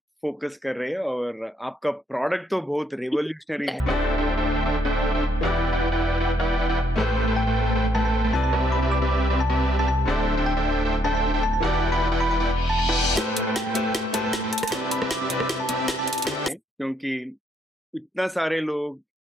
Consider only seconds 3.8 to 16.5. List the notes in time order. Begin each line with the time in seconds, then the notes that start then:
3.86 D1 D3 C4 D4 E4 G4 A4 C5 E5 G5
3.90 D5
4.18 D4 A4 C5 E5 G5
4.37 D4 A4 C5 E5 G5
4.66 D4 A4 C5 E5 G5
4.85 D4 A4 C5 E5 G5
5.15 D4 A4 C5 E5 G5
5.41 E1 E3 E4 F#4 G4 B4 D5 F#5 G5
5.45 D5
5.72 E4 B4 D5 F#5 G5
5.92 E4 B4 D5 F#5 G5
6.20 E4 B4 D5 F#5 G5
6.39 E4 B4 D5 F#5 G5
6.69 E4 B4 D5 F#5 G5
6.96 A1 A3 E4 G4 A4 B4 C5 G5
7.27 A3 A4 B4 C5 G5
7.36 G5
7.47 A3 A4 B4 C5 G5
7.75 A3 A4 B4 C5 G5
7.95 A3 A4 B4 C5 G5 A5
8.05 A5
8.24 A3 A4 B4 C5 G5
8.31 C2 C3 C4 E4 B4 A5
8.35 D5
8.44 A5
8.53 C4 G4 B4 D5 E5
8.72 B5
8.82 C4 G4 B4 D5 E5
8.91 D6
9.02 C4 G4 B4 D5 E5
9.30 C4 G4 B4 D5 E5
9.40 A5
9.49 C4 G4 B4 D5 E5
9.79 C4 G4 B4 D5 E5 A5
9.88 A5
10.05 D1 D3 C4 D4 E4 G4 A4 C5 E5 G5
10.09 D5
10.37 D4 A4 C5 E5 G5
10.46 G5
10.57 D4 A4 C5 E5 G5
10.85 D4 A4 C5 E5 G5
11.04 D4 A4 C5 E5 G5 A5
11.15 A5
11.34 D4 A4 C5 E5 G5
11.43 A5
11.53 A5
11.60 E1 E3 E4 F#4 G4 B4 D5 F#5 G5
11.64 D5
11.92 E4 B4 D5 F#5 G5 B5
12.11 E4 B4 D5 F#5 G5
12.20 B5
12.31 B5
12.40 E4 B4 D5 F#5 G5, reverse cymbal
12.69 A5
12.79 A5
12.89 E4 B4 D5 F#5 G5
13.15 A3 E4 G4 A4 B4 C5 G5, snare, closed hi-hat, riser
13.19 C5
13.37 closed hi-hat
13.47 A3 A4 B4 C5 G5
13.56 G5, snare, closed hi-hat
13.66 A3 A4 B4 C5 G5
13.74 A3 E4 G4 B4 C5, closed hi-hat
13.94 A3 A4 B4 C5 G5, snare, closed hi-hat
14.13 A3 E4 G4 A4 B4 C5 G5 A5, closed hi-hat
14.24 A5
14.33 snare, closed hi-hat
14.44 A3 A4 B4 C5 G5
14.53 A5, closed hi-hat
14.58 closed hi-hat
14.63 A5, cross-stick, closed hi-hat
14.68 C3 C4, closed hi-hat
14.72 C4 E4 G4 B4 D5 E5, snare, closed hi-hat
14.91 B5, closed hi-hat
15.02 C4 G4 B4 D5 E5, cross-stick
15.11 D6, snare, closed hi-hat
15.21 C4 G4 B4 D5 E5
15.28 C3 C4 E4 B4 D5, closed hi-hat
15.40 cross-stick
15.49 C4 G4 B4 D5 E5, snare, closed hi-hat
15.60 A5
15.69 C4 G4 B4 D5 E5, closed hi-hat
15.88 snare, closed hi-hat
15.98 C4 G4 B4 D5 E5 A5
16.07 A5, closed hi-hat
16.13 closed hi-hat
16.18 closed hi-hat
16.22 D3 C4, closed hi-hat
16.27 D4 E4 G4 A4 C5 D5 E5 G5, snare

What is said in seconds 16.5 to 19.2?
है क्योंकि इतना सारे लोग